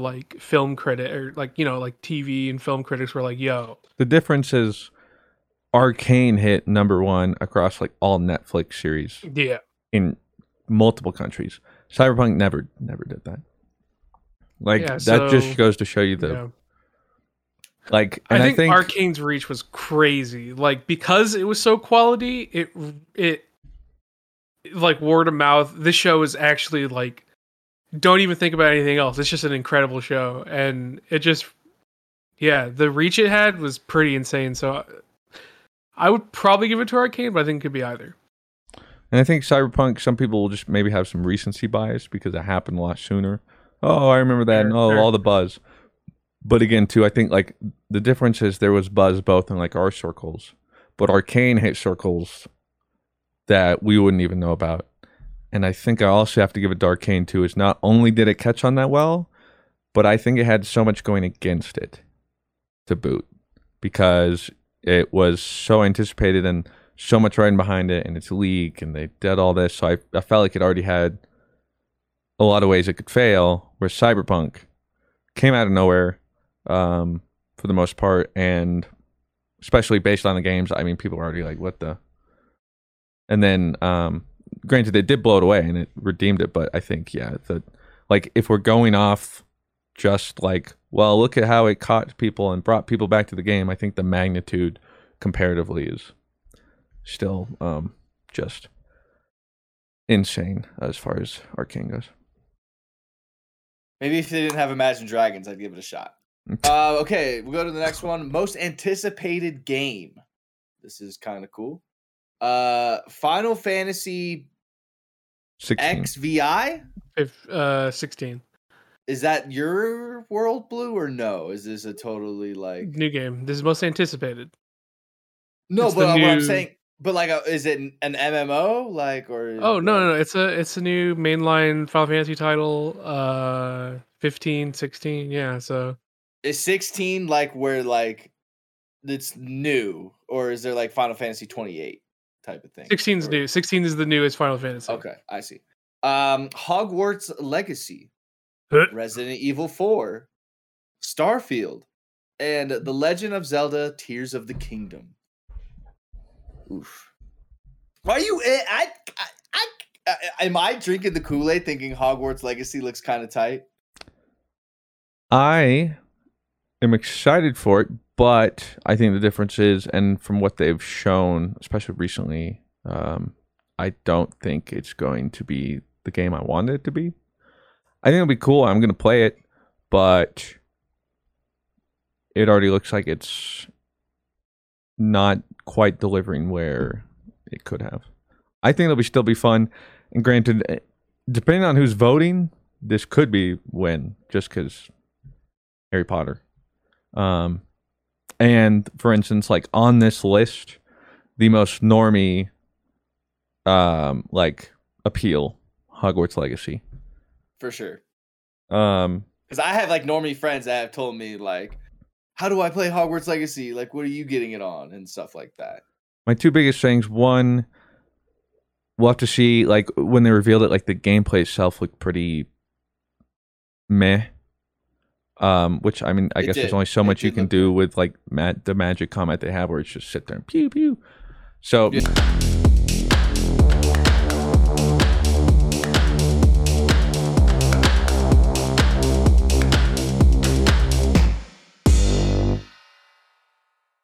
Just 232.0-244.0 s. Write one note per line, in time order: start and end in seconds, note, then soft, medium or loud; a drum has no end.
232.00 233.57 E1 medium
232.06 finger snap medium
232.17 kick loud
232.17 clap loud
232.17 closed hi-hat medium
232.17 ride medium
232.29 closed hi-hat soft
232.41 open hi-hat loud
232.41 ride medium
232.53 closed hi-hat soft
232.65 kick loud
232.65 closed hi-hat medium
232.65 ride medium
232.77 closed hi-hat soft
232.88 open hi-hat loud
232.88 ride medium
233.00 closed hi-hat soft
233.12 kick loud
233.12 clap loud
233.12 closed hi-hat medium
233.12 ride medium
233.24 closed hi-hat soft
233.36 open hi-hat loud
233.36 ride medium
233.47 closed hi-hat soft
233.59 237.35 D2 medium
233.59 kick loud
233.59 closed hi-hat medium
233.59 ride medium
233.71 clap soft
233.71 closed hi-hat soft
233.83 open hi-hat loud
233.83 ride medium
233.95 finger snap medium
234.06 kick loud
234.06 clap loud
234.06 closed hi-hat medium
234.06 ride medium
234.18 closed hi-hat soft
234.30 finger snap medium
234.30 open hi-hat loud
234.30 ride medium
234.42 closed hi-hat soft
234.54 kick loud
234.54 closed hi-hat medium
234.54 ride medium
234.66 closed hi-hat soft
234.77 open hi-hat loud
234.77 ride medium
234.89 closed hi-hat soft
235.01 kick loud
235.01 clap loud
235.01 closed hi-hat medium
235.01 ride medium
235.13 closed hi-hat soft
235.25 open hi-hat loud
235.25 ride medium
235.37 closed hi-hat soft
235.48 kick loud
235.48 closed hi-hat medium
235.48 ride medium
235.60 closed hi-hat soft
235.72 open hi-hat loud
235.72 ride medium
235.84 finger snap medium
235.95 kick loud
235.95 clap loud
235.95 closed hi-hat medium
235.95 ride medium
236.07 closed hi-hat soft
236.19 open hi-hat loud
236.19 ride medium
236.31 closed hi-hat soft
236.43 kick loud
236.43 closed hi-hat medium
236.43 ride medium
236.55 closed hi-hat soft
236.66 open hi-hat loud
236.66 ride medium
236.78 closed hi-hat soft
236.90 kick loud
236.90 clap loud
236.90 closed hi-hat medium
236.90 ride medium
237.02 closed hi-hat soft
237.14 open hi-hat loud
237.14 ride medium
237.25 closed hi-hat soft
237.37 241.13 C2 medium
237.37 kick loud
237.37 closed hi-hat medium
237.37 ride medium
237.49 clap soft
237.49 closed hi-hat soft
237.61 open hi-hat loud
237.61 ride medium
237.73 finger snap medium
237.73 closed hi-hat soft
237.84 kick loud
237.84 clap loud
237.84 closed hi-hat medium
237.84 ride medium
237.96 closed hi-hat soft
238.08 finger snap medium
238.08 open hi-hat loud
238.08 ride medium
238.20 closed hi-hat soft
238.32 kick loud
238.32 closed hi-hat medium
238.32 ride medium
238.44 closed hi-hat soft
238.55 open hi-hat loud
238.55 ride medium
238.67 closed hi-hat soft
238.79 kick loud
238.79 clap loud
238.79 closed hi-hat medium
238.79 ride medium
238.91 closed hi-hat soft
239.03 open hi-hat loud
239.03 ride medium
239.14 closed hi-hat soft
239.26 kick loud
239.26 closed hi-hat medium
239.26 ride medium
239.38 closed hi-hat soft
239.50 open hi-hat loud
239.50 ride medium
239.62 finger snap medium
239.62 closed hi-hat soft
239.73 kick loud
239.73 clap loud
239.73 closed hi-hat medium
239.73 ride medium
239.85 closed hi-hat soft
239.97 open hi-hat loud
239.97 ride medium
240.09 closed hi-hat soft
240.21 kick loud
240.21 closed hi-hat medium
240.21 ride medium
240.32 closed hi-hat soft
240.44 clap soft
240.44 open hi-hat loud
240.44 ride medium
240.56 closed hi-hat soft
240.68 kick loud
240.68 clap loud
240.68 closed hi-hat medium
240.68 ride medium
240.80 closed hi-hat soft
240.91 open hi-hat loud
240.91 ride medium
241.03 closed hi-hat soft
241.15 241.28 G1 loud
241.15 kick loud
241.15 snare medium
241.86 242.53 G1 loud
241.86 kick loud
241.86 crash medium